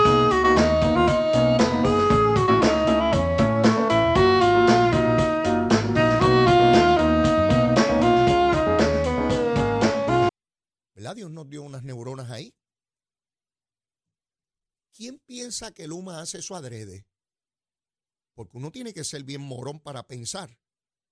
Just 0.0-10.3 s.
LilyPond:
<<
  \new Staff \with { instrumentName = "Tenor saxophone" } { \time 4/4 \key des \mixolydian \tempo 4 = 117 aes'8 ges'16 ges'16 ees'8. f'16 ees'4 ces'8 aes'8~ | aes'8 ges'16 ges'16 ees'8. e'16 cis'4 a8 e'8 | ges'8 f'4 ees'4. r8 ees'8 | ges'8 f'4 ees'4. des'8 f'8~ |
f'8 ees'8 des'8 ces'8 bes4 des'8 f'8 | }
  \new Staff \with { instrumentName = "Grand piano" } { \time 4/4 \key des \mixolydian <bes ces' ees'>8 r16 <bes ces' ees'>8 r16 <bes ces' ees'>8 r8 <bes ces' des'>8 r16 <bes ces' ees'>8 r16 | <a cis' gis'>8 r16 <a cis' e'>8 r16 <a cis' e'>8 r8 <a cis' e'>8 r16 <a cis' ces''>8 r16 | <ges bes f'>8 r16 <ges bes f'>8 r16 <ges bes f'>8 r8 <ges bes f'>8 r16 <ges bes f'>8 r16 | <bes ces' ees'>8 r16 <bes ces' ees'>8 r16 <bes ces' ees'>8 r8 <bes ces' ees'>8 r16 <bes ces' ees'>8 r16 |
<aes des' f'>8 r16 <aes des' aes'>8 r8 <aes des' ees'>8 r16 <aes des' aes'>8 r8 <aes des' f'>16 r16 | }
  \new Staff \with { instrumentName = "Fingered electric bass" } { \clef bass \time 4/4 \key des \mixolydian ces,8 des,8 ees,8. ees,16 r8 ces,8 r8 ges,,8 | a,,8. a,,16 cis,8 cis,8 e,8 a,8. r16 a,,16 e,,16 | ges,,8 aes,,8 bes,,8. bes,,16 r8 ges,,8 aes,,8 bes,,8 | ces,8. ces,16 ees,8 ees,8 r16 ges,16 ces16 ces,16 r16 des,16 bes,,16 ces,16 |
des,8. f,16 ees,8. des,16 des8 aes,,8. r16 ces,16 aes,,16 | }
  \new DrumStaff \with { instrumentName = "Drums" } \drummode { \time 4/4 <hh bd>8 hh8 <hh sn>8 <hh bd>8 <hh bd>8 hh8 <hh sn>8 <hho bd>16 sn16 | <hh bd>8 <hh bd>8 <hh sn>16 sn16 hh8 <hh bd>8 <hh bd>8 <hh sn>8 hh8 | <hh bd>8 hh8 <hh sn>16 sn16 <hh bd>8 <hh bd>8 hh8 <hh sn>8 <hho bd>16 sn16 | <hh bd>8 <hh bd>8 <hh sn>16 sn16 hh8 <hh bd>8 <hh bd>8 <hh sn>8 hh16 sn16 |
<hh bd>8 <hh bd>8 <hh sn>16 sn16 hh8 <hh bd>8 <hh bd>8 <hh sn>8 hho16 sn16 | }
>>